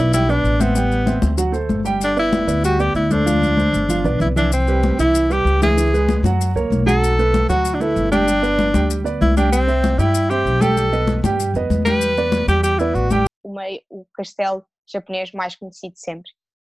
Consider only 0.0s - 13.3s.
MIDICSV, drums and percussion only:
0, 0, Header, 1, 2, 480
1, 0, Start_track
1, 0, Tempo, 312826
1, 1157, Time_signature, 4, 2, 24, 8
1, 20363, End_track
2, 0, Start_track
2, 0, Title_t, "Drums"
2, 202, Note_on_c, 9, 70, 87
2, 209, Note_on_c, 9, 63, 33
2, 356, Note_off_c, 9, 70, 0
2, 362, Note_off_c, 9, 63, 0
2, 449, Note_on_c, 9, 70, 28
2, 452, Note_on_c, 9, 63, 32
2, 603, Note_off_c, 9, 70, 0
2, 605, Note_off_c, 9, 63, 0
2, 681, Note_on_c, 9, 63, 32
2, 689, Note_on_c, 9, 70, 26
2, 834, Note_off_c, 9, 63, 0
2, 842, Note_off_c, 9, 70, 0
2, 928, Note_on_c, 9, 63, 86
2, 928, Note_on_c, 9, 70, 67
2, 1081, Note_off_c, 9, 63, 0
2, 1082, Note_off_c, 9, 70, 0
2, 1157, Note_on_c, 9, 70, 84
2, 1187, Note_on_c, 9, 63, 32
2, 1311, Note_off_c, 9, 70, 0
2, 1340, Note_off_c, 9, 63, 0
2, 1408, Note_on_c, 9, 70, 27
2, 1416, Note_on_c, 9, 63, 32
2, 1562, Note_off_c, 9, 70, 0
2, 1569, Note_off_c, 9, 63, 0
2, 1641, Note_on_c, 9, 70, 30
2, 1642, Note_on_c, 9, 63, 88
2, 1795, Note_off_c, 9, 63, 0
2, 1795, Note_off_c, 9, 70, 0
2, 1872, Note_on_c, 9, 63, 87
2, 1882, Note_on_c, 9, 70, 68
2, 2026, Note_off_c, 9, 63, 0
2, 2036, Note_off_c, 9, 70, 0
2, 2115, Note_on_c, 9, 70, 89
2, 2127, Note_on_c, 9, 63, 37
2, 2268, Note_off_c, 9, 70, 0
2, 2280, Note_off_c, 9, 63, 0
2, 2359, Note_on_c, 9, 70, 27
2, 2376, Note_on_c, 9, 63, 36
2, 2513, Note_off_c, 9, 70, 0
2, 2529, Note_off_c, 9, 63, 0
2, 2598, Note_on_c, 9, 63, 83
2, 2606, Note_on_c, 9, 70, 28
2, 2752, Note_off_c, 9, 63, 0
2, 2759, Note_off_c, 9, 70, 0
2, 2845, Note_on_c, 9, 70, 68
2, 2999, Note_off_c, 9, 70, 0
2, 3074, Note_on_c, 9, 63, 34
2, 3086, Note_on_c, 9, 70, 84
2, 3228, Note_off_c, 9, 63, 0
2, 3240, Note_off_c, 9, 70, 0
2, 3320, Note_on_c, 9, 63, 32
2, 3332, Note_on_c, 9, 70, 27
2, 3474, Note_off_c, 9, 63, 0
2, 3486, Note_off_c, 9, 70, 0
2, 3568, Note_on_c, 9, 70, 29
2, 3570, Note_on_c, 9, 63, 89
2, 3721, Note_off_c, 9, 70, 0
2, 3724, Note_off_c, 9, 63, 0
2, 3810, Note_on_c, 9, 63, 33
2, 3812, Note_on_c, 9, 70, 68
2, 3963, Note_off_c, 9, 63, 0
2, 3966, Note_off_c, 9, 70, 0
2, 4054, Note_on_c, 9, 63, 36
2, 4055, Note_on_c, 9, 70, 87
2, 4207, Note_off_c, 9, 63, 0
2, 4208, Note_off_c, 9, 70, 0
2, 4291, Note_on_c, 9, 70, 29
2, 4295, Note_on_c, 9, 63, 35
2, 4445, Note_off_c, 9, 70, 0
2, 4449, Note_off_c, 9, 63, 0
2, 4528, Note_on_c, 9, 70, 27
2, 4533, Note_on_c, 9, 63, 32
2, 4682, Note_off_c, 9, 70, 0
2, 4686, Note_off_c, 9, 63, 0
2, 4768, Note_on_c, 9, 70, 63
2, 4776, Note_on_c, 9, 63, 81
2, 4921, Note_off_c, 9, 70, 0
2, 4929, Note_off_c, 9, 63, 0
2, 5012, Note_on_c, 9, 63, 76
2, 5020, Note_on_c, 9, 70, 84
2, 5166, Note_off_c, 9, 63, 0
2, 5174, Note_off_c, 9, 70, 0
2, 5245, Note_on_c, 9, 63, 96
2, 5267, Note_on_c, 9, 70, 29
2, 5399, Note_off_c, 9, 63, 0
2, 5420, Note_off_c, 9, 70, 0
2, 5485, Note_on_c, 9, 63, 77
2, 5513, Note_on_c, 9, 70, 30
2, 5639, Note_off_c, 9, 63, 0
2, 5667, Note_off_c, 9, 70, 0
2, 5737, Note_on_c, 9, 70, 65
2, 5891, Note_off_c, 9, 70, 0
2, 5965, Note_on_c, 9, 64, 72
2, 5979, Note_on_c, 9, 70, 84
2, 6118, Note_off_c, 9, 64, 0
2, 6133, Note_off_c, 9, 70, 0
2, 6205, Note_on_c, 9, 64, 85
2, 6218, Note_on_c, 9, 70, 28
2, 6358, Note_off_c, 9, 64, 0
2, 6372, Note_off_c, 9, 70, 0
2, 6445, Note_on_c, 9, 64, 98
2, 6461, Note_on_c, 9, 70, 29
2, 6599, Note_off_c, 9, 64, 0
2, 6614, Note_off_c, 9, 70, 0
2, 6690, Note_on_c, 9, 64, 76
2, 6705, Note_on_c, 9, 70, 62
2, 6843, Note_off_c, 9, 64, 0
2, 6859, Note_off_c, 9, 70, 0
2, 6934, Note_on_c, 9, 63, 34
2, 6939, Note_on_c, 9, 70, 81
2, 7088, Note_off_c, 9, 63, 0
2, 7093, Note_off_c, 9, 70, 0
2, 7174, Note_on_c, 9, 70, 29
2, 7177, Note_on_c, 9, 63, 31
2, 7328, Note_off_c, 9, 70, 0
2, 7331, Note_off_c, 9, 63, 0
2, 7412, Note_on_c, 9, 70, 29
2, 7419, Note_on_c, 9, 63, 86
2, 7565, Note_off_c, 9, 70, 0
2, 7572, Note_off_c, 9, 63, 0
2, 7659, Note_on_c, 9, 70, 67
2, 7812, Note_off_c, 9, 70, 0
2, 7898, Note_on_c, 9, 70, 88
2, 7903, Note_on_c, 9, 63, 37
2, 8051, Note_off_c, 9, 70, 0
2, 8056, Note_off_c, 9, 63, 0
2, 8134, Note_on_c, 9, 63, 36
2, 8143, Note_on_c, 9, 70, 29
2, 8287, Note_off_c, 9, 63, 0
2, 8296, Note_off_c, 9, 70, 0
2, 8384, Note_on_c, 9, 63, 35
2, 8390, Note_on_c, 9, 70, 29
2, 8537, Note_off_c, 9, 63, 0
2, 8543, Note_off_c, 9, 70, 0
2, 8622, Note_on_c, 9, 70, 64
2, 8628, Note_on_c, 9, 63, 82
2, 8775, Note_off_c, 9, 70, 0
2, 8781, Note_off_c, 9, 63, 0
2, 8858, Note_on_c, 9, 63, 35
2, 8869, Note_on_c, 9, 70, 79
2, 9012, Note_off_c, 9, 63, 0
2, 9022, Note_off_c, 9, 70, 0
2, 9101, Note_on_c, 9, 63, 33
2, 9118, Note_on_c, 9, 70, 28
2, 9254, Note_off_c, 9, 63, 0
2, 9271, Note_off_c, 9, 70, 0
2, 9338, Note_on_c, 9, 63, 90
2, 9354, Note_on_c, 9, 70, 31
2, 9491, Note_off_c, 9, 63, 0
2, 9507, Note_off_c, 9, 70, 0
2, 9577, Note_on_c, 9, 63, 89
2, 9594, Note_on_c, 9, 70, 69
2, 9730, Note_off_c, 9, 63, 0
2, 9747, Note_off_c, 9, 70, 0
2, 9821, Note_on_c, 9, 63, 37
2, 9835, Note_on_c, 9, 70, 92
2, 9975, Note_off_c, 9, 63, 0
2, 9989, Note_off_c, 9, 70, 0
2, 10063, Note_on_c, 9, 63, 37
2, 10079, Note_on_c, 9, 70, 28
2, 10216, Note_off_c, 9, 63, 0
2, 10232, Note_off_c, 9, 70, 0
2, 10310, Note_on_c, 9, 63, 86
2, 10314, Note_on_c, 9, 70, 29
2, 10463, Note_off_c, 9, 63, 0
2, 10468, Note_off_c, 9, 70, 0
2, 10539, Note_on_c, 9, 63, 73
2, 10559, Note_on_c, 9, 70, 66
2, 10692, Note_off_c, 9, 63, 0
2, 10712, Note_off_c, 9, 70, 0
2, 10788, Note_on_c, 9, 63, 34
2, 10800, Note_on_c, 9, 70, 83
2, 10941, Note_off_c, 9, 63, 0
2, 10953, Note_off_c, 9, 70, 0
2, 11031, Note_on_c, 9, 63, 33
2, 11037, Note_on_c, 9, 70, 27
2, 11184, Note_off_c, 9, 63, 0
2, 11190, Note_off_c, 9, 70, 0
2, 11264, Note_on_c, 9, 63, 92
2, 11268, Note_on_c, 9, 70, 29
2, 11418, Note_off_c, 9, 63, 0
2, 11422, Note_off_c, 9, 70, 0
2, 11499, Note_on_c, 9, 70, 64
2, 11512, Note_on_c, 9, 63, 36
2, 11653, Note_off_c, 9, 70, 0
2, 11666, Note_off_c, 9, 63, 0
2, 11738, Note_on_c, 9, 70, 82
2, 11746, Note_on_c, 9, 63, 38
2, 11891, Note_off_c, 9, 70, 0
2, 11899, Note_off_c, 9, 63, 0
2, 11982, Note_on_c, 9, 70, 30
2, 11992, Note_on_c, 9, 63, 36
2, 12135, Note_off_c, 9, 70, 0
2, 12146, Note_off_c, 9, 63, 0
2, 12220, Note_on_c, 9, 70, 27
2, 12226, Note_on_c, 9, 63, 36
2, 12374, Note_off_c, 9, 70, 0
2, 12379, Note_off_c, 9, 63, 0
2, 12462, Note_on_c, 9, 70, 67
2, 12465, Note_on_c, 9, 63, 81
2, 12616, Note_off_c, 9, 70, 0
2, 12619, Note_off_c, 9, 63, 0
2, 12703, Note_on_c, 9, 70, 86
2, 12713, Note_on_c, 9, 63, 34
2, 12857, Note_off_c, 9, 70, 0
2, 12867, Note_off_c, 9, 63, 0
2, 12943, Note_on_c, 9, 63, 33
2, 12944, Note_on_c, 9, 70, 28
2, 13096, Note_off_c, 9, 63, 0
2, 13098, Note_off_c, 9, 70, 0
2, 13177, Note_on_c, 9, 63, 96
2, 13192, Note_on_c, 9, 70, 30
2, 13330, Note_off_c, 9, 63, 0
2, 13345, Note_off_c, 9, 70, 0
2, 13414, Note_on_c, 9, 63, 95
2, 13423, Note_on_c, 9, 70, 70
2, 13567, Note_off_c, 9, 63, 0
2, 13576, Note_off_c, 9, 70, 0
2, 13664, Note_on_c, 9, 70, 85
2, 13670, Note_on_c, 9, 63, 37
2, 13817, Note_off_c, 9, 70, 0
2, 13823, Note_off_c, 9, 63, 0
2, 13903, Note_on_c, 9, 70, 29
2, 13913, Note_on_c, 9, 63, 35
2, 14057, Note_off_c, 9, 70, 0
2, 14066, Note_off_c, 9, 63, 0
2, 14142, Note_on_c, 9, 70, 27
2, 14143, Note_on_c, 9, 63, 81
2, 14295, Note_off_c, 9, 70, 0
2, 14296, Note_off_c, 9, 63, 0
2, 14375, Note_on_c, 9, 63, 74
2, 14377, Note_on_c, 9, 70, 68
2, 14528, Note_off_c, 9, 63, 0
2, 14530, Note_off_c, 9, 70, 0
2, 14609, Note_on_c, 9, 63, 36
2, 14621, Note_on_c, 9, 70, 86
2, 14763, Note_off_c, 9, 63, 0
2, 14775, Note_off_c, 9, 70, 0
2, 14848, Note_on_c, 9, 63, 34
2, 14861, Note_on_c, 9, 70, 30
2, 15002, Note_off_c, 9, 63, 0
2, 15015, Note_off_c, 9, 70, 0
2, 15094, Note_on_c, 9, 63, 89
2, 15096, Note_on_c, 9, 70, 29
2, 15248, Note_off_c, 9, 63, 0
2, 15249, Note_off_c, 9, 70, 0
2, 15333, Note_on_c, 9, 70, 65
2, 15486, Note_off_c, 9, 70, 0
2, 15568, Note_on_c, 9, 70, 92
2, 15569, Note_on_c, 9, 63, 35
2, 15721, Note_off_c, 9, 70, 0
2, 15723, Note_off_c, 9, 63, 0
2, 15809, Note_on_c, 9, 63, 37
2, 15814, Note_on_c, 9, 70, 29
2, 15962, Note_off_c, 9, 63, 0
2, 15967, Note_off_c, 9, 70, 0
2, 16046, Note_on_c, 9, 63, 33
2, 16059, Note_on_c, 9, 70, 28
2, 16200, Note_off_c, 9, 63, 0
2, 16212, Note_off_c, 9, 70, 0
2, 16283, Note_on_c, 9, 63, 86
2, 16288, Note_on_c, 9, 70, 69
2, 16436, Note_off_c, 9, 63, 0
2, 16441, Note_off_c, 9, 70, 0
2, 16513, Note_on_c, 9, 63, 34
2, 16527, Note_on_c, 9, 70, 84
2, 16667, Note_off_c, 9, 63, 0
2, 16680, Note_off_c, 9, 70, 0
2, 16760, Note_on_c, 9, 63, 33
2, 16773, Note_on_c, 9, 70, 28
2, 16914, Note_off_c, 9, 63, 0
2, 16926, Note_off_c, 9, 70, 0
2, 16993, Note_on_c, 9, 63, 89
2, 17012, Note_on_c, 9, 70, 30
2, 17147, Note_off_c, 9, 63, 0
2, 17165, Note_off_c, 9, 70, 0
2, 17245, Note_on_c, 9, 63, 97
2, 17252, Note_on_c, 9, 70, 68
2, 17398, Note_off_c, 9, 63, 0
2, 17406, Note_off_c, 9, 70, 0
2, 17483, Note_on_c, 9, 63, 36
2, 17488, Note_on_c, 9, 70, 85
2, 17636, Note_off_c, 9, 63, 0
2, 17642, Note_off_c, 9, 70, 0
2, 17721, Note_on_c, 9, 63, 34
2, 17722, Note_on_c, 9, 70, 29
2, 17875, Note_off_c, 9, 63, 0
2, 17876, Note_off_c, 9, 70, 0
2, 17956, Note_on_c, 9, 63, 83
2, 17966, Note_on_c, 9, 70, 28
2, 18109, Note_off_c, 9, 63, 0
2, 18120, Note_off_c, 9, 70, 0
2, 18195, Note_on_c, 9, 70, 64
2, 18202, Note_on_c, 9, 63, 72
2, 18348, Note_off_c, 9, 70, 0
2, 18355, Note_off_c, 9, 63, 0
2, 18431, Note_on_c, 9, 70, 85
2, 18441, Note_on_c, 9, 63, 33
2, 18584, Note_off_c, 9, 70, 0
2, 18594, Note_off_c, 9, 63, 0
2, 18675, Note_on_c, 9, 63, 34
2, 18679, Note_on_c, 9, 70, 27
2, 18829, Note_off_c, 9, 63, 0
2, 18832, Note_off_c, 9, 70, 0
2, 18905, Note_on_c, 9, 63, 92
2, 18914, Note_on_c, 9, 70, 29
2, 19058, Note_off_c, 9, 63, 0
2, 19067, Note_off_c, 9, 70, 0
2, 19143, Note_on_c, 9, 63, 36
2, 19154, Note_on_c, 9, 70, 65
2, 19297, Note_off_c, 9, 63, 0
2, 19307, Note_off_c, 9, 70, 0
2, 19390, Note_on_c, 9, 70, 87
2, 19402, Note_on_c, 9, 63, 36
2, 19543, Note_off_c, 9, 70, 0
2, 19555, Note_off_c, 9, 63, 0
2, 19626, Note_on_c, 9, 63, 35
2, 19632, Note_on_c, 9, 70, 29
2, 19779, Note_off_c, 9, 63, 0
2, 19786, Note_off_c, 9, 70, 0
2, 19875, Note_on_c, 9, 70, 27
2, 19876, Note_on_c, 9, 63, 36
2, 20029, Note_off_c, 9, 70, 0
2, 20030, Note_off_c, 9, 63, 0
2, 20108, Note_on_c, 9, 70, 69
2, 20109, Note_on_c, 9, 63, 88
2, 20261, Note_off_c, 9, 70, 0
2, 20263, Note_off_c, 9, 63, 0
2, 20363, End_track
0, 0, End_of_file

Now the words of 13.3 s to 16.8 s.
o, castelo japonês mais conhecido sempre.